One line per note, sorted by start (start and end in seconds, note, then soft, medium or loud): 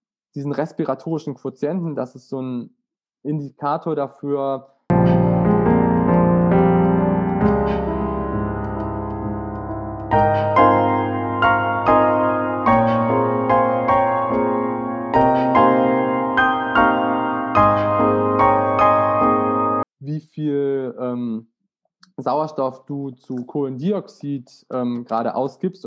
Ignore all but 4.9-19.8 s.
4.90 7.38 A#1 soft
4.90 5.46 F3 medium
5.24 5.93 D4 soft
5.45 5.67 G#3 medium
5.66 6.36 F2 soft
5.66 6.10 A#3 medium
6.08 6.53 F3 medium
6.08 6.80 D4 soft
6.51 7.24 F2 soft
6.51 7.41 G3 medium
6.98 7.42 D4 soft
7.41 10.09 C#2 soft
7.41 8.76 G#3 medium
7.87 8.59 E4 soft
8.33 9.04 G#2 soft
8.76 9.49 E4 soft
9.22 9.96 G#2 soft
9.68 10.13 E4 soft
10.11 10.55 G#2 soft
10.11 10.54 A#4 soft
10.11 10.54 D#5 soft
10.11 10.54 G5 medium
10.11 10.56 A#5 medium
10.56 11.82 C4 soft
10.56 11.82 D#4 soft
10.56 11.82 F4 soft
10.56 11.82 A#4 soft
10.56 11.40 C5 medium
10.56 11.40 F5 medium
10.56 11.40 G#5 soft
10.56 11.43 C6 medium
11.42 11.82 F5 soft
11.42 11.83 A#5 soft
11.42 11.83 C#6 soft
11.42 11.85 F6 medium
11.87 12.64 C4 soft
11.87 12.64 D#4 soft
11.87 12.65 F4 soft
11.87 12.65 A#4 soft
11.87 12.64 D#5 soft
11.87 12.64 G#5 soft
11.87 12.65 C6 soft
11.87 12.68 D#6 medium
12.66 13.07 A#2 soft
12.66 13.46 C#5 medium
12.66 13.46 G5 soft
12.66 13.46 A#5 soft
12.66 13.50 C#6 medium
13.09 14.28 A#3 soft
13.09 14.29 C4 soft
13.09 14.29 F4 soft
13.09 14.29 G#4 soft
13.49 13.88 C5 soft
13.49 13.89 F5 soft
13.49 13.88 G#5 soft
13.49 13.91 C6 medium
13.88 15.10 C#5 soft
13.88 15.11 G5 soft
13.88 15.10 A#5 soft
13.88 15.14 C#6 medium
14.30 15.10 A#3 soft
14.30 15.10 C4 soft
14.30 15.11 F4 soft
14.30 15.11 G#4 soft
15.14 15.55 C3 soft
15.14 15.53 A#4 soft
15.14 15.53 D#5 soft
15.14 15.54 G5 soft
15.14 15.56 A#5 medium
15.55 16.74 A#3 soft
15.55 16.74 C4 soft
15.55 16.74 D#4 soft
15.55 16.75 G4 soft
15.55 16.34 C5 soft
15.55 16.34 F5 soft
15.55 16.34 G#5 soft
15.55 16.37 C6 medium
16.37 16.75 G5 soft
16.37 16.75 C6 soft
16.37 16.76 D#6 soft
16.37 16.78 G6 medium
16.75 17.52 A#3 soft
16.75 17.52 C4 soft
16.75 17.53 D#4 soft
16.75 17.53 G4 soft
16.75 17.53 F5 soft
16.75 17.53 A#5 soft
16.75 17.53 C#6 soft
16.75 17.56 F6 medium
17.55 17.97 G#2 soft
17.55 18.35 D#5 medium
17.55 18.36 G#5 medium
17.55 18.35 C6 soft
17.55 18.39 D#6 medium
17.99 19.17 A#3 soft
17.99 19.17 C4 soft
17.99 19.17 D#4 soft
17.99 19.18 G#4 soft
18.39 18.78 C#5 soft
18.39 18.78 G5 soft
18.39 18.78 A#5 soft
18.39 18.80 C#6 medium
18.79 19.83 D#5 medium
18.79 19.83 G#5 soft
18.79 19.83 C6 soft
18.79 19.83 D#6 medium
19.21 19.83 A#3 soft
19.21 19.83 C4 soft
19.21 19.83 D#4 soft
19.21 19.83 G#4 soft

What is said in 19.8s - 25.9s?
wie viel ähm, Sauerstoff du zu Kohlendioxid ähm, gerade ausgibst.